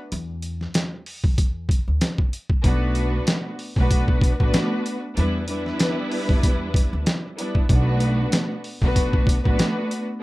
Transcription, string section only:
2.64 3.52 A3 loud
2.64 3.52 B3 medium
2.64 3.53 D4 medium
2.64 3.53 F#4 medium
2.64 3.53 B4 loud
3.78 4.35 A3 medium
3.78 4.35 B3 medium
3.78 4.35 D4 medium
3.78 4.35 F#4 medium
3.78 4.35 B4 loud
4.39 4.97 A3 loud
4.39 4.97 B3 medium
4.39 4.97 D4 medium
4.39 4.97 F#4 medium
4.39 4.97 B4 loud
5.16 5.46 G3 medium
5.16 5.46 B3 medium
5.16 5.46 D4 medium
5.16 5.46 E4 medium
5.16 5.46 B4 loud
5.48 7.24 G3 loud
5.48 7.24 B3 medium
5.48 7.24 D4 medium
5.48 7.24 E4 loud
5.48 7.25 B4 loud
7.37 7.67 G3 medium
7.37 7.67 B3 medium
7.37 7.67 D4 medium
7.37 7.67 E4 medium
7.37 7.68 B4 medium
7.70 8.58 A3 loud
7.70 8.58 B3 medium
7.70 8.58 D4 medium
7.70 8.58 F#4 loud
7.70 8.58 B4 loud
8.83 9.40 A3 medium
8.83 9.40 B3 medium
8.83 9.40 D4 medium
8.83 9.40 F#4 medium
8.83 9.40 B4 loud
9.44 10.02 A3 loud
9.44 10.02 B3 medium
9.44 10.02 D4 medium
9.44 10.02 F#4 medium
9.44 10.03 B4 loud

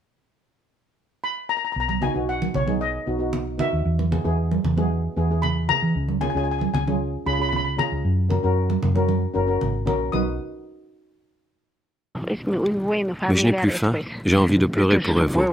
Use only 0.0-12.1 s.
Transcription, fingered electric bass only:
1.76 2.08 B1 medium
2.16 2.47 B1 medium
2.55 2.97 B1 medium
3.07 3.60 B1 medium
3.73 3.83 D#2 medium
3.85 4.17 E2 medium
4.25 4.57 E2 medium
4.64 5.06 E2 medium
5.17 5.70 E2 medium
5.82 5.93 E3 medium
5.96 6.27 C#2 medium
6.35 6.66 C#2 medium
6.74 7.16 C#2 medium
7.26 7.79 C#2 medium
7.92 8.02 C#2 medium
8.05 8.36 F#2 medium
8.44 8.75 F#2 medium
8.83 9.25 F#2 medium
9.35 9.59 F#1 medium
9.62 9.85 G#1 medium
9.87 10.11 A#1 medium
10.13 10.38 B1 medium

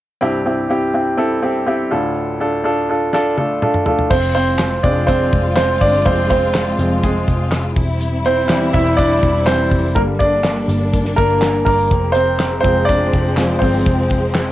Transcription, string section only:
4.12 7.73 G#3 medium
4.12 7.73 C4 medium
4.12 7.73 F4 medium
7.77 11.87 G3 medium
7.77 9.94 C4 medium
7.77 9.94 E4 medium
9.96 11.89 A#3 medium
9.96 11.89 D4 medium
11.92 14.51 F3 medium
11.92 14.51 G#3 medium
11.92 14.51 C4 medium

